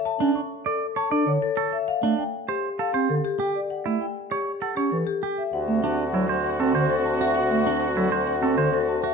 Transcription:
<<
  \new Staff \with { instrumentName = "Marimba" } { \time 6/4 \key a \mixolydian \tempo 4 = 197 a''8 r8 cis'''8 r8 a'8 r8 a''8 a'8 cis''8 a'8 cis'''8 e''8 | f''8 r8 g''8 r8 g'8 r8 f''8 g'8 a'8 g'8 g''8 d''8 | fis''8 r8 g''8 r8 g'8 r8 fis''8 g'8 a'8 g'8 g''8 e''8 | \key d \mixolydian fis''8 e''8 a''8 r8 a'8 r8 fis''8 a'8 c''8 a'8 a''8 e''8 |
fis''8 e''8 a''8 r8 a'8 r8 fis''8 a'8 c''8 a'8 a''8 e''8 | }
  \new Staff \with { instrumentName = "Clean electric guitar" } { \time 6/4 \key a \mixolydian r8 d'8 r4 d''8 r8 cis''8 d''8 r4 a'8 r8 | r8 d'8 r4 c''8 r8 a'8 c''8 r4 g'8 r8 | r8 e'8 r4 cis''8 r8 a'8 cis''8 r4 g'8 r8 | \key d \mixolydian r4 d'8 r8 e'8 c''8 r8 a'8 c''8 r4 fis'8 |
r4 d'8 r8 e'8 c''8 r8 a'8 c''8 r4 fis'8 | }
  \new Staff \with { instrumentName = "Oboe" } { \time 6/4 \key a \mixolydian r1. | r1. | r1. | \key d \mixolydian fis'1.~ |
fis'1~ fis'4. r8 | }
  \new Staff \with { instrumentName = "String section" } { \time 6/4 \key a \mixolydian r1. | r1. | r1. | \key d \mixolydian <c' fis'>1.~ |
<c' fis'>1~ <c' fis'>4. r8 | }
  \new Staff \with { instrumentName = "Bass clarinet" } { \time 6/4 \key a \mixolydian r8 cis'8 r2 r8 d'8 d8 r4. | r8 a8 r2 r8 c'8 d8 r4. | r8 a8 r2 r8 cis'8 e8 r4. | \key d \mixolydian r8 a8 r4 fis8 r4 c'8 d8 r4. |
r8 a8 r4 fis8 r4 c'8 d8 r4. | }
  \new Staff \with { instrumentName = "Bassoon" } { \clef bass \time 6/4 \key a \mixolydian r1. | r1. | r1. | \key d \mixolydian d,1.~ |
d,1. | }
>>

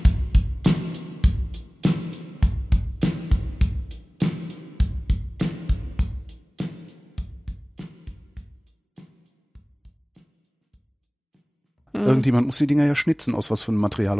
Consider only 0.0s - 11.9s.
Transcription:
\new DrumStaff \with { instrumentName = "Drums" } \drummode { \time 4/4 \tempo 4 = 101 <hh bd>8 <hh bd>8 <hh sn>8 hh8 <hh bd>8 hh8 <hh sn>8 hh8 | <hh bd>8 <hh bd>8 <hh sn>8 <hh bd>8 <hh bd>8 hh8 <hh sn>8 hh8 | <hh bd>8 <hh bd>8 <hh sn>8 <hh bd>8 <hh bd>8 hh8 <hh sn>8 hh8 | <hh bd>8 <hh bd>8 <hh sn>8 <hh bd>8 <hh bd>8 hh8 <hh sn>8 hh8 |
<hh bd>8 <hh bd>8 <hh sn>8 hh16 sn16 <hh bd>8 hh8 <hh sn>8 sn16 tomfh16 | }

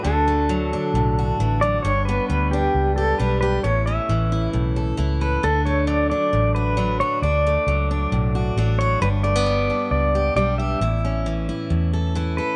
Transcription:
<<
  \new Staff \with { instrumentName = "Pedal steel guitar" } { \time 4/4 \key d \major \tempo 4 = 134 a'2.~ a'8 d''8 | cis''8 b'8 b'8 g'4 a'8 b'8 b'8 | cis''8 e''4. r4. b'8 | a'8 cis''8 d''8 d''4 b'4 cis''8 |
d''2.~ d''8 cis''8 | b'8 d''4. d''4 d''8 e''8~ | e''2. r8 b'8 | }
  \new Staff \with { instrumentName = "Steel-string acoustic guitar" } { \time 4/4 \key d \major << { <a d' fis'>8 a4 d'4 fis'4. | d'8 b4 d'4 g'8 d'8 g'8 | e'8 cis'4 e'4 a'8 e'8 a'8 | d'8 a4 d'4 fis'8 d'8 fis'8 |
d'8 a4 d'4 fis'8 d'8 fis'8 | d'8 a16 b8. d'4 g'8 d'8 g'8 | e'8 cis'4 e'4 a'8 e'8 a'8 | } \\ { d4 fis4 a,4 e8 fis8 | g,4 g2 g4 | a,4 e4 a,4 e4 | d4 fis4 a,4 fis4 |
r4 fis4 a,4 fis4 | g,4 g2 g4 | a,4 e4 a,4 e4 | } >> }
  \new Staff \with { instrumentName = "Fingered electric bass" } { \clef bass \time 4/4 \key d \major d,2 b,,4 a,,4 | g,,4 d,4 cis,4 b,,4 | a,,4 a,,4 b,,4 cis,4 | d,2 a,,2 |
d,4 cis,4 b,,4 a,,4 | g,,2 cis,4 b,,4 | a,,2 e,2 | }
>>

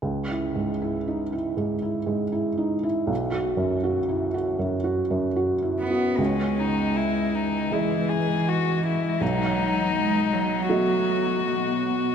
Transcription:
<<
  \new Staff \with { instrumentName = "Felt piano" } { \time 4/4 \key cis \minor \tempo 4 = 79 \tuplet 3/2 { cis,8 e'8 gis,8 e'8 dis'8 e'8 gis,8 e'8 gis,8 e'8 dis'8 e'8 } | \tuplet 3/2 { b,,8 fis'8 fis,8 fis'8 e'8 fis'8 fis,8 fis'8 fis,8 fis'8 e'8 fis'8 } | cis,2 <gis e' dis''>2 | b,,2 <a fis' dis''>2 | }
  \new Staff \with { instrumentName = "Violin" } { \time 4/4 \key cis \minor r1 | r1 | cis'8 dis'8 e'8 dis'8 e'8 gis'8 fis'8 e'8 | dis'2 fis'2 | }
  \new Staff \with { instrumentName = "Ambient pad" } { \time 4/4 \key cis \minor << { r1 | r1 | dis''1~ | dis''1 | } \\ { r1 | r1 | <e gis>1 | <b fis'>1 | } >> }
  \new Staff \with { instrumentName = "Cello" } { \clef bass \time 4/4 \key cis \minor r1 | r2. r8 b8 | gis2 e2 | fis4 gis8 fis2 r8 | }
>>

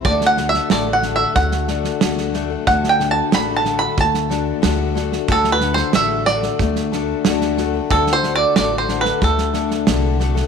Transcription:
<<
  \new Staff \with { instrumentName = "Five-string banjo" } { \time 4/4 \key d \mixolydian \tempo 4 = 92 \tuplet 3/2 { d''8 fis''8 e''8 d''8 fis''8 e''8 } fis''4. r8 | \tuplet 3/2 { fis''8 g''8 a''8 b''8 a''8 b''8 } a''4. r8 | \tuplet 3/2 { a'8 b'8 c''8 } e''8 d''2 r8 | \tuplet 3/2 { a'8 c''8 d''8 d''8 c''8 b'8 } a'4. r8 | }
  \new Staff \with { instrumentName = "Twelve-string acoustic guitar" } { \time 4/4 \key d \mixolydian <d a d' fis' a'>8 <a d' fis' a'>8 <d a d' fis' a'>16 <d' fis' a'>16 <a d' fis' a'>16 <d' fis' a'>8. <a d' fis' a'>8 <d a d' fis' a'>8 <a d' fis' a'>16 <d' fis' a'>16 | <d a d' fis' a'>8 <a d' fis' a'>8 <d a d' fis' a'>16 <d' fis' a'>16 <a d' fis' a'>16 <d' fis' a'>8. <a d' fis' a'>8 <d a d' fis' a'>8 <a d' fis' a'>16 <d' fis' a'>16 | <d a d' fis' a'>8 <a d' fis' a'>8 <d a d' fis' a'>16 <d' fis' a'>16 <a d' fis' a'>16 <d' fis' a'>8. <a d' fis' a'>8 <d a d' fis' a'>8 <a d' fis' a'>16 <d' fis' a'>16 | <d a d' fis' a'>8 <a d' fis' a'>8 <d a d' fis' a'>16 <d' fis' a'>16 <a d' fis' a'>16 <d' fis' a'>8. <a d' fis' a'>8 <d a d' fis' a'>8 <a d' fis' a'>16 <d' fis' a'>16 | }
  \new Staff \with { instrumentName = "Steel-string acoustic guitar" } { \time 4/4 \key d \mixolydian << { r4 a4 a8 d'8 fis'8 a8 | r4 a4 a8 d'8 fis'8 a8 | r4 a4 a8 d'8 fis'8 a8 | r4 a4 a8 d'8 fis'8 a8 | } \\ { d,8 d4 d2~ d8 | d,8 d4 d2~ d8 | d,8 d4 d2~ d8 | d,8 d4 d2~ d8 | } >> }
  \new Staff \with { instrumentName = "Upright bass" } { \clef bass \time 4/4 \key d \mixolydian d,4 a,,4 d,4 d,4 | d,4 a,,4 d,4 d,4 | d,4 a,,4 d,4 d,4 | d,4 a,,4 d,4 c,4 | }
  \new DrumStaff \with { instrumentName = "Drums" } \drummode { \time 4/4 <bd sn>16 sn16 sn16 sn16 sn8 sn8 <bd sn>16 sn16 sn16 sn16 sn16 sn16 sn8 | <bd sn>16 sn16 sn8 sn8 sn8 <bd sn>16 sn16 sn8 sn8 sn16 sn16 | <bd sn>16 sn16 sn16 sn16 sn8 sn16 sn16 <bd sn>16 sn16 sn8 sn16 sn16 sn8 | <bd sn>16 sn16 sn8 sn8 sn16 sn16 <bd sn>16 sn16 sn16 sn16 sn8 sn16 sn16 | }
>>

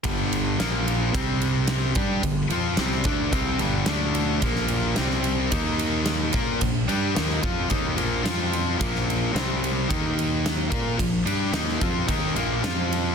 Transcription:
<<
  \new Staff \with { instrumentName = "Distorted electric guitar" } { \clef bass \time 4/4 \key bes \major \tempo 4 = 110 <g, d g>4 <bes, f bes>4 <c g c'>4. <g d' g'>8 | <g, d>8 <f c' f'>8 <c g c'>8 <d a d'>8 <c g c'>8 <g, d g>8 <d a d'>4 | <bes, f bes>4 <c g c'>4 <ees bes ees'>4. <bes f' bes'>8 | <bes, f>8 <g d' g'>8 <ees bes ees'>8 <f c' f'>8 <ees bes ees'>8 <bes, f bes>8 <f c' f'>4 |
<bes, f bes>4 <c g c'>4 <ees bes ees'>4. <bes f' bes'>8 | <bes, f>8 <g d' g'>8 <ees bes ees'>8 <f c' f'>8 <ees bes ees'>8 <bes, f bes>8 <f c' f'>4 | }
  \new Staff \with { instrumentName = "Overdriven electric guitar" } { \clef bass \time 4/4 \key bes \major <g, d g>4 <bes, f bes>4 <c g c'>4. <g d' g'>8 | <g, d>8 <f c' f'>8 <c g c'>8 <d a d'>8 <c g c'>8 <g, d g>8 <d a d'>4 | <bes, f bes>4 <c g c'>4 <ees bes ees'>4. <bes f' bes'>8 | <bes, f>8 <g d' g'>8 <ees bes ees'>8 <f c' f'>8 <ees bes ees'>8 <bes, f bes>8 <f c' f'>4 |
<bes, f bes>4 <c g c'>4 <ees bes ees'>4. <bes f' bes'>8 | <bes, f>8 <g d' g'>8 <ees bes ees'>8 <f c' f'>8 <ees bes ees'>8 <bes, f bes>8 <f c' f'>4 | }
  \new Staff \with { instrumentName = "Fingered electric bass" } { \clef bass \time 4/4 \key bes \major g,,4 bes,,4 c,4. g,8 | g,,8 f,8 c,8 d,8 c,8 g,,8 d,4 | bes,,4 c,4 ees,4. bes,8 | bes,,8 g,8 ees,8 f,8 ees,8 bes,,8 f,4 |
bes,,4 c,4 ees,4. bes,8 | bes,,8 g,8 ees,8 f,8 ees,8 bes,,8 f,4 | }
  \new DrumStaff \with { instrumentName = "Drums" } \drummode { \time 4/4 <bd cymr>8 cymr8 <cymr sn>8 cymr8 <bd cymr>8 cymr8 <cymr sn>8 <bd cymr>8 | <bd cymr>8 cymr8 <cymr sn>16 sn16 <bd cymr>8 <bd cymr>8 cymr8 <cymr sn>8 cymr8 | <bd cymr>16 sn16 cymr8 <cymr sn>16 sn16 cymr8 <bd cymr>8 cymr8 <cymr sn>8 <bd cymr>8 | <bd cymr>8 cymr8 <cymr sn>16 sn16 <bd cymr>8 <bd cymr>8 cymr8 <cymr sn>8 cymr8 |
<bd cymr>16 sn16 cymr8 <cymr sn>8 cymr8 <bd cymr>8 cymr8 <cymr sn>8 <bd cymr>8 | <bd cymr>8 cymr8 <cymr sn>16 sn16 <bd cymr>8 <bd cymr>8 cymr8 <cymr sn>8 cymr8 | }
>>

